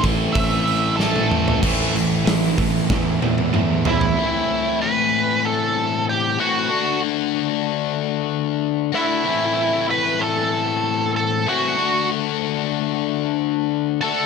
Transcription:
0.00 0.33 A1 medium
0.00 1.61 A2 medium
0.00 1.61 E3 medium
0.00 1.62 A3 loud
0.00 0.97 E4 medium
0.00 kick medium
0.04 0.98 A2 medium
0.04 0.98 E3 medium
0.04 0.98 A3 medium
0.04 0.98 C4 medium
0.04 open hi-hat medium
0.33 1.59 A1 medium
0.33 1.00 E5 loud
0.33 kick loud
0.33 open hi-hat medium
0.68 open hi-hat medium
0.97 1.61 A2 medium
0.97 1.61 E3 medium
0.97 1.62 A3 medium
0.97 1.62 C4 medium
0.97 1.58 A4 medium
0.97 snare medium
1.01 1.62 E4 medium
1.16 high tom medium
1.31 mid tom medium
1.48 floor tom medium
1.62 2.54 A1 medium
1.62 1.92 A2 medium
1.62 1.93 A2 medium
1.62 1.93 E3 medium
1.62 1.93 E3 loud
1.62 1.93 A3 loud
1.62 1.94 C4 loud
1.62 1.94 E4 loud
1.62 kick loud
1.62 crash loud
1.93 2.24 A2 medium
1.93 2.25 E3 medium
1.93 2.24 E3 medium
1.93 2.25 A3 medium
1.93 2.26 C4 medium
1.93 2.26 E4 medium
1.93 open hi-hat medium
2.25 2.57 A2 medium
2.25 2.56 A2 medium
2.25 2.57 E3 medium
2.25 2.56 E3 medium
2.25 2.58 A3 loud
2.25 2.58 C4 medium
2.25 2.58 E4 medium
2.25 snare loud
2.25 open hi-hat medium
2.58 2.90 A1 medium
2.58 2.89 A2 medium
2.58 2.87 A2 medium
2.58 2.90 E3 medium
2.58 2.87 E3 medium
2.58 2.90 A3 medium
2.58 2.90 C4 loud
2.58 2.91 E4 medium
2.58 kick medium
2.58 open hi-hat medium
2.90 4.13 E2 medium
2.90 3.20 A2 loud
2.90 3.19 A2 medium
2.90 3.21 E3 loud
2.90 3.19 E3 loud
2.90 3.22 A3 loud
2.90 3.22 C4 loud
2.90 3.22 E4 loud
2.90 kick loud
2.90 snare medium
3.22 3.53 A2 medium
3.22 3.51 A2 medium
3.22 3.54 E3 medium
3.22 3.51 E3 medium
3.22 3.54 A3 medium
3.22 3.55 C4 loud
3.22 3.55 E4 medium
3.22 high tom medium
3.38 high tom medium
3.54 3.83 A2 medium
3.54 3.84 A2 medium
3.54 3.85 E3 medium
3.54 3.83 E3 medium
3.54 3.85 A3 medium
3.54 3.86 C4 medium
3.54 3.86 E4 medium
3.54 mid tom medium
3.85 4.15 A2 medium
3.85 4.14 A2 medium
3.85 4.16 E3 medium
3.85 4.15 E3 medium
3.85 4.16 A3 medium
3.85 4.16 C4 loud
3.85 4.78 E4 medium
3.85 4.16 E4 medium
3.85 4.78 E5 medium
3.85 floor tom loud
4.01 floor tom loud
4.17 6.37 A2 loud
4.17 6.38 E3 loud
4.17 6.39 A3 loud
4.17 6.38 C4 loud
4.17 6.38 E4 loud
4.82 5.41 B4 medium
4.82 5.47 B5 loud
5.45 6.04 A4 medium
5.45 6.09 A5 medium
6.10 6.39 G4 medium
6.10 6.40 G5 loud
6.39 6.70 A2 medium
6.39 6.69 E3 medium
6.39 6.69 A3 medium
6.39 6.69 C4 medium
6.39 6.69 E4 medium
6.39 7.00 F#4 medium
6.39 6.99 F#5 medium
6.69 8.90 D3 loud
6.69 8.93 A3 loud
6.69 8.91 D4 loud
6.69 8.91 F#4 loud
8.92 9.24 D3 medium
8.92 9.24 A3 medium
8.92 9.23 D4 medium
8.92 9.85 E4 medium
8.92 9.23 F#4 loud
8.92 9.92 E5 medium
9.24 11.45 A2 loud
9.24 11.45 E3 loud
9.24 11.47 A3 loud
9.24 11.46 C4 loud
9.24 11.45 E4 loud
9.90 10.19 B4 medium
9.90 10.22 B5 medium
10.21 11.12 A4 medium
10.21 11.15 A5 medium
11.16 11.46 A4 medium
11.16 11.45 A5 loud
11.47 11.77 A2 medium
11.47 11.76 E3 medium
11.47 11.78 A3 medium
11.47 11.77 C4 loud
11.47 11.77 E4 loud
11.47 12.08 F#4 medium
11.47 12.07 F#5 medium
11.77 13.98 D3 loud
11.77 14.02 A3 loud
11.77 13.99 D4 loud
11.77 13.99 F#4 loud
14.01 14.26 D3 medium
14.01 14.26 A3 medium
14.01 14.26 D4 medium
14.01 14.26 F#4 loud
14.01 14.26 A4 medium
14.01 14.26 A5 loud

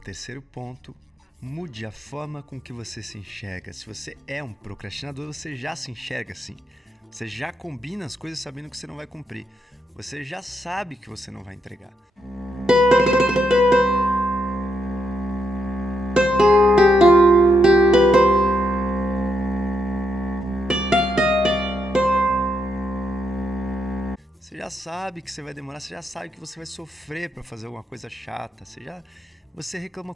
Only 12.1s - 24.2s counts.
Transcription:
12.20 22.33 C2 medium
12.69 12.97 B4 medium
12.91 12.99 C5 medium
12.99 13.06 C5 medium
13.06 13.13 C5 medium
13.13 13.19 C5 medium
13.20 13.28 C5 medium
13.29 13.35 C5 soft
13.36 13.57 C5 medium
13.51 13.78 B4 medium
13.72 15.34 C5 medium
16.16 17.22 C5 medium
16.39 16.84 G#4 medium
16.78 17.64 G4 medium
17.01 18.35 F4 medium
17.64 18.90 G4 medium
17.93 18.20 B4 medium
18.14 19.28 C5 medium
20.70 21.23 D5 medium
20.92 21.81 F5 medium
21.17 21.51 D#5 medium
21.45 22.44 D5 medium
21.95 23.86 C5 medium
22.33 24.16 C2 medium

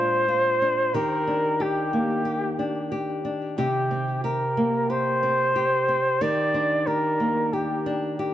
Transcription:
0.00 0.94 A#2 medium
0.00 1.02 G#3 medium
0.00 0.61 D4 medium
0.00 0.27 F4 medium
0.00 0.96 C5 loud
0.28 0.94 F4 medium
0.62 1.27 D4 medium
0.94 4.44 D#3 medium
0.94 1.60 G4 medium
0.94 1.63 A#4 loud
1.27 2.58 D4 medium
1.60 2.25 G4 medium
1.60 3.26 G4 loud
1.93 3.94 A#3 medium
2.25 2.91 G4 medium
2.59 3.24 D4 medium
2.92 3.58 G4 medium
3.25 3.65 D4 medium
3.58 6.22 C3 medium
3.58 4.20 G4 loud
3.58 4.24 G4 medium
3.91 5.22 C4 medium
4.24 4.89 G4 medium
4.24 4.92 A#4 medium
4.57 7.20 A#3 medium
4.90 5.55 G4 medium
4.90 6.23 C5 loud
5.23 5.87 C4 medium
5.56 6.21 G4 medium
5.88 6.29 C4 medium
6.21 8.33 D#3 medium
6.21 6.86 G4 medium
6.21 6.88 D5 loud
6.54 7.86 D4 medium
6.87 7.52 G4 medium
6.87 7.55 A#4 loud
7.20 8.33 A#3 medium
7.53 8.18 G4 medium
7.53 8.20 G4 medium
7.86 8.33 D4 medium
8.19 8.33 G4 medium

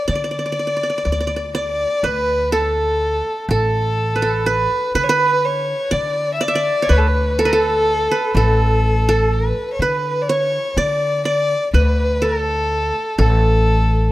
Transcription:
0.00 0.14 C#5 medium
0.08 0.87 D3 medium
0.08 0.15 D5 medium
0.08 1.52 D5 medium
0.15 0.24 D5 soft
0.24 0.31 D5 medium
0.31 0.38 D5 soft
0.39 0.45 D5 soft
0.46 0.52 D5 soft
0.52 0.59 D5 medium
0.59 0.67 D5 soft
0.67 0.76 D5 soft
0.77 0.83 D5 soft
0.83 0.89 D5 medium
0.90 0.97 D5 soft
0.98 1.05 D5 medium
1.05 1.84 D2 medium
1.05 1.12 D5 soft
1.12 1.20 D5 medium
1.20 1.27 D5 soft
1.27 1.36 D5 medium
1.36 1.54 D5 soft
1.55 2.53 D5 medium
1.55 2.07 D5 medium
2.03 3.20 D2 medium
2.03 3.13 B4 medium
2.03 2.53 B4 loud
2.52 3.50 A4 medium
2.52 3.46 A4 medium
3.49 4.65 A1 loud
3.49 4.22 A4 medium
3.49 4.48 A4 medium
4.16 4.46 B4 medium
4.22 5.39 A4 medium
4.46 4.95 B4 medium
4.95 5.73 D3 medium
4.95 5.09 B4 medium
4.95 5.05 B4 medium
5.03 5.12 C#5 medium
5.09 6.18 B4 medium
5.09 5.46 B4 medium
5.45 5.95 C#5 medium
5.91 6.70 D3 medium
5.91 6.40 D5 medium
5.91 6.34 D5 medium
6.34 6.45 E5 medium
6.41 6.55 D5 medium
6.41 6.94 D5 medium
6.48 7.40 E5 medium
6.55 7.54 D5 medium
6.82 7.85 C#5 medium
6.89 8.06 D2 medium
6.89 7.45 B4 medium
6.89 6.99 B4 medium
6.98 7.08 A4 medium
7.07 7.42 B4 medium
7.39 7.52 A4 medium
7.39 8.36 A4 loud
7.45 8.11 B4 medium
7.53 8.36 A4 medium
8.11 9.20 B4 medium
8.35 9.51 A1 loud
8.35 9.35 A4 medium
8.35 9.08 A4 medium
9.09 10.26 A4 medium
9.33 9.73 B4 medium
9.73 9.82 C#5 medium
9.79 10.57 D3 medium
9.79 10.23 B4 medium
9.79 10.91 B4 medium
10.22 10.31 D5 medium
10.29 10.79 C#5 medium
10.29 10.84 C#5 medium
10.77 11.54 D3 loud
10.77 11.25 D5 medium
10.77 11.26 D5 medium
11.25 12.24 D5 medium
11.25 11.71 D5 medium
11.74 12.90 D2 loud
11.74 12.83 B4 medium
11.74 12.25 B4 medium
12.22 13.18 A4 medium
12.22 13.20 A4 medium
13.18 14.12 A1 loud
13.18 14.12 A4 medium

